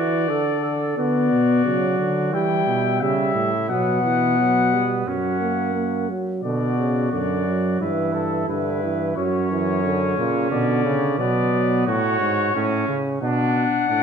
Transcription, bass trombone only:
0.97 1.29 D3 medium
1.31 1.64 B2 medium
1.65 1.98 C#3 medium
1.99 2.34 D3 medium
2.32 2.66 E3 medium
2.67 3.03 B2 medium
3.02 3.34 C#3 medium
3.35 3.71 A2 medium
3.69 5.06 B2 medium
5.06 6.07 F#2 medium
6.44 7.09 B2 medium
7.13 7.80 F#2 medium
7.81 8.48 G2 medium
8.49 9.15 G2 medium
9.17 10.16 F#2 medium
10.18 10.51 A#2 medium
10.51 10.84 B2 medium
10.85 11.18 C#3 medium
11.19 11.85 B2 medium
11.87 12.20 A2 medium
12.20 12.54 G#2 medium
12.55 12.88 A2 medium
12.88 13.21 C#3 medium
13.22 13.65 B2 medium
13.90 14.02 A2 medium

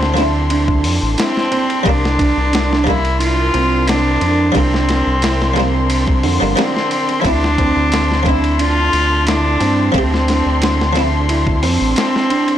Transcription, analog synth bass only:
0.00 0.86 D2 medium
0.85 1.00 F2 medium
1.03 1.16 A1 medium
1.86 2.34 C2 loud
2.37 3.51 C2 medium
3.54 4.18 C2 medium
4.22 4.51 F2 medium
4.55 5.03 C2 loud
5.07 6.25 C2 medium
6.24 6.39 F2 loud
6.42 6.55 G1 medium
7.25 7.73 D2 loud
7.76 8.90 D2 medium
8.93 9.58 D2 medium
9.61 9.90 G2 medium
9.94 10.42 D2 loud
10.46 11.65 D2 medium
11.63 11.79 F2 loud
11.81 11.95 A1 medium

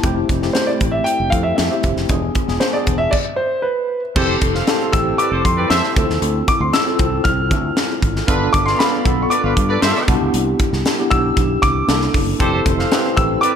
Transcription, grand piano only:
0.53 0.68 C5 medium
0.67 0.94 D5 medium
0.92 1.05 E5 medium
1.04 1.32 G5 loud
1.30 1.45 F5 medium
1.43 1.54 E5 medium
1.56 1.93 E5 medium
2.60 2.65 C5 medium
2.73 3.00 D5 medium
2.98 3.12 E5 medium
3.11 3.17 D5 medium
3.36 3.64 C5 medium
3.62 3.99 B4 medium
4.93 5.17 E6 medium
5.18 5.43 D6 medium
5.45 5.69 C6 medium
5.70 6.06 E6 medium
6.48 6.61 D6 medium
6.61 6.74 C6 medium
6.73 7.21 E6 medium
7.24 7.72 F6 medium
8.53 8.67 D6 loud
8.66 8.78 C6 loud
8.79 9.25 B5 medium
9.22 9.30 C#6 medium
9.30 9.78 D6 medium
11.11 11.64 E6 loud
11.62 12.10 D6 loud
13.17 13.41 E6 medium
13.41 13.56 D6 loud

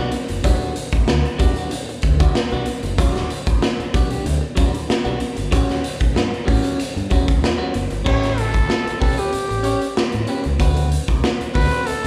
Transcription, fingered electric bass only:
0.30 0.40 F#1 medium
0.45 0.57 E1 loud
0.93 1.04 G1 medium
1.08 1.20 D2 loud
1.40 1.52 E2 loud
2.03 2.26 D2 medium
2.52 2.63 B1 medium
2.83 2.99 F#1 loud
2.98 3.21 E1 loud
3.47 3.58 G1 medium
3.79 muted fingered electric bass stroke medium
3.94 4.17 B1 medium
4.26 4.38 D2 loud
4.58 4.70 E2 loud
4.89 muted fingered electric bass stroke soft
5.06 5.16 B1 medium
5.37 5.48 G1 medium
5.53 5.65 A1 loud
6.01 6.12 B1 medium
6.15 6.28 G2 loud
6.48 6.60 A2 loud
6.96 7.07 G2 medium
7.11 7.23 E2 loud
7.29 7.39 C#2 medium
7.43 7.55 E2 medium
7.75 7.87 F#1 medium
7.92 8.03 G1 medium
8.06 8.55 A1 loud
8.55 8.66 G1 medium
8.87 muted fingered electric bass stroke medium
9.02 9.14 B1 medium
9.34 muted fingered electric bass stroke soft
9.51 9.73 A1 medium
10.14 10.25 A2 medium
10.46 10.56 C#2 loud
10.60 10.95 D2 loud
11.09 11.19 C2 medium
11.41 muted fingered electric bass stroke soft
11.56 11.68 D2 medium
11.88 muted fingered electric bass stroke soft

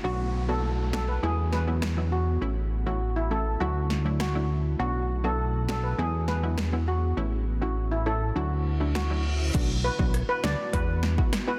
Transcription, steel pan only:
0.04 0.17 F#4 medium
0.49 0.61 A4 medium
0.93 1.06 A4 medium
1.08 1.21 B4 medium
1.23 1.35 G#4 medium
1.53 1.65 B4 medium
2.12 2.25 F#4 medium
2.87 2.99 F#4 medium
3.16 3.29 E4 medium
3.31 3.43 A4 medium
3.60 4.02 F#4 medium
4.20 4.62 F#4 medium
4.80 4.92 F#4 loud
5.24 5.36 A4 medium
5.69 5.81 A4 medium
5.84 5.96 B4 medium
5.99 6.11 G#4 medium
6.28 6.41 B4 medium
6.88 7.00 F#4 medium
7.62 7.74 F#4 medium
7.92 8.04 E4 medium
8.06 8.19 A4 medium
8.36 8.78 F#4 medium
8.95 9.37 F#4 medium
9.84 9.97 B4 medium
10.29 10.41 B4 medium
10.44 10.56 D5 medium
10.73 11.15 B4 loud
11.48 11.58 B4 medium

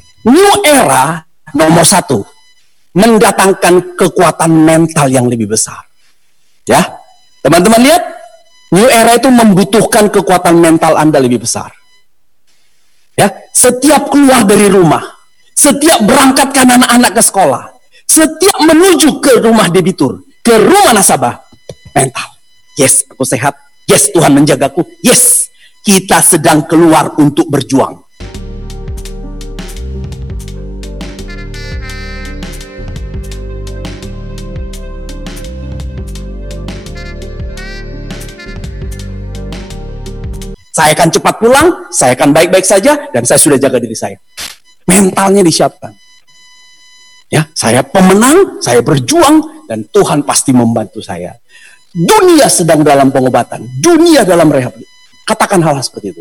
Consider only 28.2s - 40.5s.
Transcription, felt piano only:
28.20 30.32 G2 medium
28.20 28.34 G3 loud
28.34 28.45 G3 loud
29.23 29.93 D4 medium
29.94 30.11 G3 medium
30.30 30.47 G3 loud
30.83 31.00 G2 medium
31.19 31.29 G3 loud
32.25 32.77 D4 medium
32.79 32.95 G3 medium
33.14 33.31 G3 loud
33.67 33.84 G2 medium
34.03 34.13 G3 loud
35.09 35.61 D4 medium
35.62 35.78 D4 medium
35.98 36.15 G3 loud
36.51 36.68 G2 medium
37.22 37.33 G3 medium
37.93 38.45 D4 medium
38.46 38.63 G3 medium
38.82 38.99 G3 loud
39.35 39.52 G2 medium
40.06 40.17 G3 loud

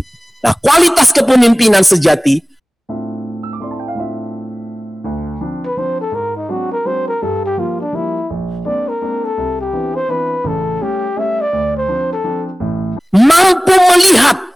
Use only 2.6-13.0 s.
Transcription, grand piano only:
2.89 3.93 A2 soft
2.89 3.59 A3 soft
2.89 3.60 C4 soft
2.89 3.96 D4 soft
2.89 3.97 F4 soft
2.89 3.97 E5 soft
3.43 3.54 E6 soft
3.53 3.64 D6 soft
3.60 3.95 A3 soft
3.60 3.96 C4 soft
3.60 3.97 E4 soft
3.60 3.98 D5 soft
3.60 3.76 C6 soft
3.71 3.85 A5 soft
3.80 3.90 G5 soft
3.88 4.00 F5 medium
3.95 5.03 A2 soft
3.95 5.04 A3 soft
3.95 5.05 C4 soft
3.95 5.05 D4 soft
3.99 5.06 F4 soft
3.99 5.06 E5 soft
5.04 5.35 D2 medium
5.04 5.35 D3 medium
5.41 5.64 F3 soft
5.41 5.65 C4 soft
5.41 5.65 D4 soft
5.77 6.00 F3 soft
5.77 6.01 C4 soft
5.77 6.01 D4 soft
6.12 6.43 G#2 medium
6.49 6.72 F#3 soft
6.49 6.72 G#3 soft
6.49 6.73 C4 soft
6.49 6.73 D4 medium
6.85 7.09 F#3 soft
6.85 7.08 G#3 soft
6.85 7.09 C4 soft
6.85 7.09 D4 soft
7.22 7.52 G2 medium
7.22 7.52 G3 medium
7.57 7.81 F3 soft
7.57 7.81 G3 soft
7.57 7.81 A#3 medium
7.93 8.16 F3 soft
7.93 8.17 G3 soft
7.93 8.17 A#3 soft
8.30 8.60 A#1 medium
8.65 8.89 G#3 soft
8.65 8.89 A#3 soft
8.65 8.89 C4 soft
8.65 8.89 D4 medium
9.02 9.25 G#3 soft
9.02 9.25 A#3 soft
9.02 9.25 C4 soft
9.02 9.25 D4 soft
9.37 9.68 C2 medium
9.73 9.97 E3 soft
9.73 9.96 B3 soft
9.73 9.97 C4 soft
9.73 9.97 D4 soft
10.08 10.32 E3 soft
10.08 10.32 B3 soft
10.08 10.33 C4 soft
10.08 10.33 D4 soft
10.44 10.75 A1 medium
10.44 10.75 C#3 medium
10.81 11.05 G3 soft
10.81 11.05 A3 soft
10.81 11.05 C#4 medium
11.16 11.40 G3 soft
11.16 11.40 A3 soft
11.16 11.41 C#4 medium
11.53 11.83 D2 medium
11.88 12.12 F3 soft
11.88 12.12 C4 soft
11.88 12.12 D4 medium
12.24 12.48 F3 soft
12.24 12.48 C4 soft
12.24 12.48 D4 medium
12.60 12.91 A1 medium
12.60 12.91 A2 medium

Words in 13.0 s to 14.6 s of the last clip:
mampu melihat